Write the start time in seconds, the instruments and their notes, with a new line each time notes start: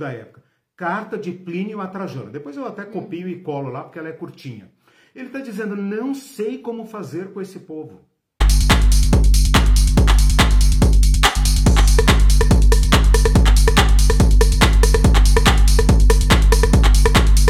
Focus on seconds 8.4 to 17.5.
8.49 sub bass G1, open hi-hat, tambourine
8.60 sub bass G1, closed hi-hat, tambourine
8.71 kick, clap, closed hi-hat, tambourine
8.82 sub bass G1, closed hi-hat
8.92 sub bass G1, open hi-hat, tambourine
9.03 sub bass G1, closed hi-hat, tambourine
9.13 kick, closed hi-hat, tambourine
9.24 sub bass G1, closed hi-hat, tambourine
9.34 sub bass G1, open hi-hat, tambourine
9.45 sub bass G1, closed hi-hat, tambourine
9.55 kick, clap, closed hi-hat, tambourine
9.66 sub bass G1, closed hi-hat
9.76 sub bass G1, open hi-hat, tambourine
9.87 sub bass G1, closed hi-hat, tambourine
9.97 kick, closed hi-hat, tambourine
10.08 sub bass G1, clap, closed hi-hat, tambourine
10.18 sub bass G1, open hi-hat, tambourine
10.30 sub bass G1, closed hi-hat, tambourine
10.40 kick, clap, closed hi-hat
10.51 sub bass G1, closed hi-hat, tambourine
10.61 sub bass G1, open hi-hat, tambourine
10.72 sub bass G1, closed hi-hat, tambourine
10.82 kick, closed hi-hat, tambourine
10.93 sub bass G1, closed hi-hat, tambourine
11.03 sub bass G1, open hi-hat, tambourine
11.14 sub bass G1, closed hi-hat, tambourine
11.24 clap, closed hi-hat, tambourine
11.35 sub bass G1, closed hi-hat, tambourine
11.45 sub bass G1, open hi-hat, tambourine
11.56 sub bass G1, closed hi-hat, tambourine
11.66 kick, closed hi-hat, tambourine, crash
11.77 sub bass G1, clap, closed hi-hat
11.88 sub bass G1, open hi-hat, tambourine
11.99 sub bass G1, cross-stick, closed hi-hat, tambourine
12.09 kick, clap, closed hi-hat, tambourine
12.20 sub bass G1, closed hi-hat
12.30 sub bass G1, open hi-hat, tambourine
12.41 sub bass G1, cross-stick, closed hi-hat, tambourine
12.51 kick, closed hi-hat, tambourine
12.62 sub bass G1, closed hi-hat, tambourine
12.72 sub bass G1, cross-stick, open hi-hat, tambourine
12.83 sub bass G1, closed hi-hat, tambourine
12.93 kick, clap, closed hi-hat, tambourine
13.04 sub bass G1, closed hi-hat
13.14 sub bass G1, cross-stick, open hi-hat, tambourine
13.25 sub bass G1, cross-stick, closed hi-hat, tambourine
13.35 kick, closed hi-hat, tambourine
13.46 sub bass G1, clap, closed hi-hat
13.57 sub bass G1, open hi-hat, tambourine
13.68 sub bass G1, cross-stick, closed hi-hat, tambourine
13.78 kick, clap, closed hi-hat, tambourine
13.89 sub bass G1, closed hi-hat
13.99 sub bass G1, open hi-hat, tambourine
14.10 sub bass G1, cross-stick, open hi-hat, tambourine
14.20 kick, closed hi-hat, tambourine
14.31 sub bass G1, closed hi-hat, tambourine
14.41 sub bass G1, cross-stick, open hi-hat, tambourine
14.52 sub bass G1, closed hi-hat, tambourine
14.62 kick, clap, closed hi-hat, tambourine
14.73 sub bass G1, closed hi-hat
14.83 sub bass G1, cross-stick, open hi-hat, tambourine
14.94 sub bass G1, cross-stick, closed hi-hat, tambourine
15.04 kick, closed hi-hat, tambourine
15.15 sub bass G1, clap, closed hi-hat
15.25 sub bass G1, open hi-hat, tambourine
15.37 sub bass G1, cross-stick, closed hi-hat, tambourine
15.47 kick, clap, closed hi-hat, tambourine
15.58 sub bass G1, closed hi-hat
15.68 sub bass G1, open hi-hat, tambourine
15.79 sub bass G1, cross-stick, closed hi-hat, tambourine
15.89 kick, closed hi-hat, tambourine
16.00 sub bass G1, closed hi-hat, tambourine
16.10 sub bass G1, cross-stick, open hi-hat, tambourine
16.21 sub bass G1, closed hi-hat, tambourine
16.31 kick, clap, closed hi-hat, tambourine
16.42 sub bass G1, closed hi-hat
16.52 sub bass G1, cross-stick, open hi-hat, tambourine
16.63 sub bass G1, cross-stick, closed hi-hat, tambourine
16.73 kick, closed hi-hat, tambourine
16.84 sub bass G1, clap, closed hi-hat
16.95 sub bass G1, open hi-hat, tambourine
17.06 sub bass G1, cross-stick, closed hi-hat, tambourine
17.16 kick, clap, closed hi-hat, tambourine
17.27 sub bass G1, closed hi-hat
17.37 sub bass G1, open hi-hat, tambourine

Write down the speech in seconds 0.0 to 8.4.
da época. Carta de Plínio a Trajano. Depois eu até copio e colo lá porque ela é curtinha. Ele está dizendo: não sei como fazer com esse povo.